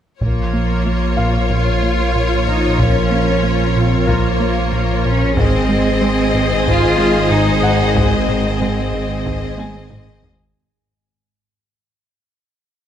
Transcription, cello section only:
0.21 A#3
1.51 F4
2.48 D#4
2.80 C#4
3.77 C4
4.09 A#3
5.05 C#4
5.37 C4
6.67 F4
7.32 D#4
7.96 C4

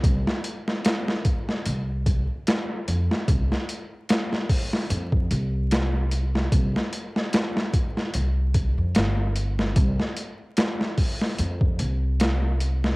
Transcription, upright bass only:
0.04 C2
1.66 C2
2.88 F2
3.28 C2
4.90 F2
5.31 C2
6.52 C2
8.15 C2
8.78 F2
8.96 G1
9.77 C2
11.39 F2
11.80 C2

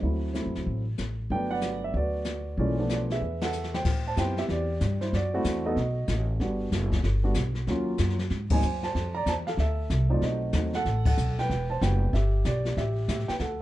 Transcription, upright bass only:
0.03 D2
0.46 F#2
0.57 C#2
0.67 A1
0.99 A1
1.30 G1
1.94 D2
2.57 B1
3.21 E2
3.85 A2
4.17 F#2
4.49 E2
4.81 G2
5.13 F#2
5.45 E2
5.76 B1
6.08 A1
6.40 G1
6.72 F#1
7.04 G1
7.35 B1
7.67 D#2
7.99 F#2
8.31 G#2
8.63 F#2
8.95 F2
9.26 E2
9.57 D2
9.90 C2
10.21 B1
10.53 D#2
10.85 A1
11.18 B1
11.50 E1
11.81 F#1
12.13 G1
12.45 B1
12.77 A1
13.08 A2
13.29 muted upright bass stroke
13.39 D2

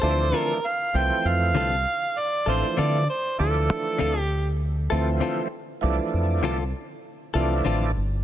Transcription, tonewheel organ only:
0.03 E3 F3 A3 D4
0.94 E3 F3 A3 C4
2.47 E3 F3 A3 D4
3.38 E3 F3 A3 D4
4.90 E3 F3 A3 C4
5.81 E3 F3 A3 D4
7.34 E3 F3 A3 D4

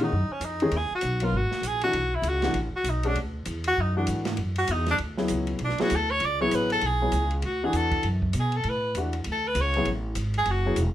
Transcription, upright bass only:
Already playing: A#2
0.12 F#2
0.30 muted upright bass stroke
0.40 F2
0.71 D#2
0.91 muted upright bass stroke
1.03 B1
1.32 G#1
1.51 muted upright bass stroke
1.62 A#1
1.93 B1
2.22 C#2
2.53 A1
2.73 muted upright bass stroke
2.84 B1
3.15 D2
3.46 E2
3.78 F#2
4.08 G#2
4.38 F#2
4.68 E2
4.99 D2
5.30 C#2
5.59 B1
5.79 muted upright bass stroke
5.91 D2
6.21 C#2
6.52 A1
6.82 B1
7.12 C#2
7.43 D2
7.73 E2
8.04 F#2
8.34 B2
8.64 A2
8.95 E2
9.26 D2
9.55 C#2
9.86 A1
10.16 G#1
10.46 F#1
10.76 E1

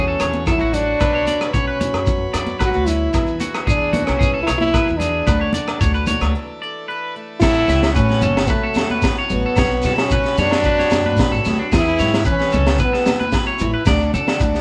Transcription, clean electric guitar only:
0.08 A4
0.20 C#5
0.47 A4
0.61 F#4
0.74 F#4
1.01 B4
1.15 C#5
1.27 D5
1.53 C#5
1.68 B4
1.81 muted clean electric guitar stroke
2.33 D5
2.59 B4
3.14 muted clean electric guitar stroke
3.40 F#4
3.67 G#4
3.93 F#4
4.19 G#4
4.34 A4
4.47 C#5
4.74 B4
4.87 muted clean electric guitar stroke
5.00 G#4
5.27 B4
5.41 C#5
5.54 D5
5.81 C#5
5.94 B4
6.07 C#5
6.62 D5
6.88 B4
7.42 A4
7.70 E5
7.96 B4
8.23 A4
8.50 B4
8.63 A4
8.91 B4
9.19 C#5
9.46 A4
9.58 C#5
9.86 A4
10.12 B4
10.39 C#5
10.66 B4
10.79 C#5
11.06 B4
11.32 A4
11.59 D4
11.72 G#4
11.99 C#5
12.26 B4
12.53 A4
12.80 B4
12.93 A4
13.20 B4
13.47 C#5
13.74 B4
13.87 D5
14.14 A4
14.41 muted clean electric guitar stroke

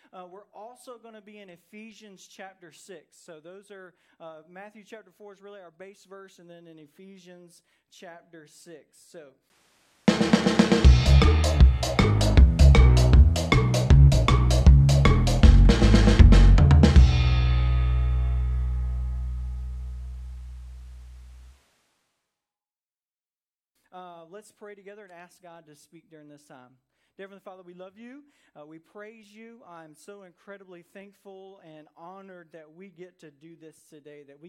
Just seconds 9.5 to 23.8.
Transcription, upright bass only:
10.85 B1
11.06 C#2
11.23 D#2
11.61 B1
12.00 G#1
12.38 E2
12.60 C#2
12.76 B1
13.14 E2
13.52 B1
13.91 C#2
14.12 A#1
14.29 B1
14.67 C#2
15.05 E1
15.44 F#1
15.65 A#1
15.82 G#1
16.20 F#1
16.58 C#2
16.96 B1

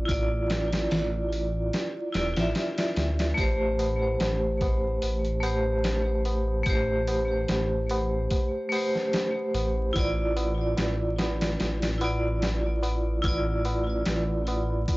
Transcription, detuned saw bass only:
0.09 A1
0.92 A1
2.15 E1
2.37 A1
2.97 D2
3.38 A1
4.20 A1
5.03 A1
6.66 A1
7.49 A1
9.54 A1
9.96 A1
10.79 A1
11.61 A1
13.24 A1
14.07 A1

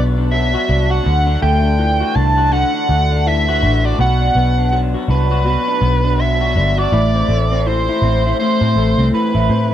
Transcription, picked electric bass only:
Already playing: B1
0.69 C2
1.06 D2
1.43 D2
2.16 C2
2.89 D2
3.63 A1
3.99 B1
4.35 B1
5.08 C2
5.82 B1
6.56 G1
6.92 A1
7.29 A1
8.02 A1
8.61 A2
8.76 A1
8.98 C2
9.13 muted picked electric bass stroke
9.35 A1
9.50 A2

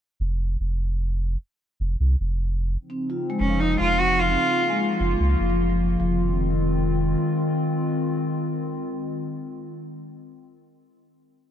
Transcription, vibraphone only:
2.90 C4
3.10 F4
3.30 G#3
3.50 F3
3.70 G#3
3.90 F3
4.10 F3
4.30 C4
4.50 F4
4.70 G#3
4.90 F3
5.10 G#3
5.30 F3
5.50 F3
5.70 F3
5.90 F3
6.00 F3

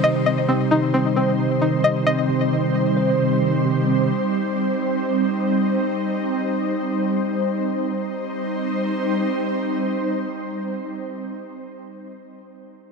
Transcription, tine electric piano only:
Already playing: C3 D#3 G3 C4 C5
0.04 C3
0.26 C4
0.49 C3
0.71 D#3
0.94 G3
1.16 C5
1.39 C3
1.61 D#3
1.84 C3
2.06 C4
2.29 C3
2.52 D#3
2.74 G3
2.97 C5
3.19 C3
3.42 D#3
3.65 C3
3.87 C4

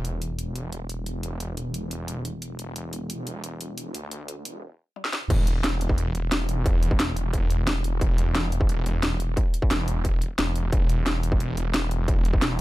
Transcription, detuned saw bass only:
Already playing: E1
0.73 E1
1.23 E1
2.59 E1
3.44 E1
3.95 D2
4.45 E1
5.30 E1
6.15 E1
6.66 E1
8.01 E1
8.86 E1
9.71 E1
10.39 E1
10.56 E1
10.72 E1
11.57 E1
12.08 E1

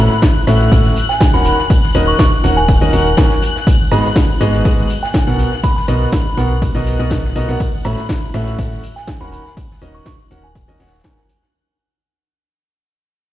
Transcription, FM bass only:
0.47 A1
0.72 A1
1.34 D#1
1.95 D#1
2.44 D#1
2.81 D#1
2.93 D#1
3.18 D#1
3.91 G#1
4.41 G#1
4.65 G#1
5.27 B1
5.88 B1
6.37 B1
6.75 B1
6.99 B1
7.36 B1
7.49 B1
7.85 A1
8.34 A1
8.59 A1
9.21 D#1
9.82 D#1
10.31 D#1
10.68 D#1
10.80 D#1
11.05 D#1

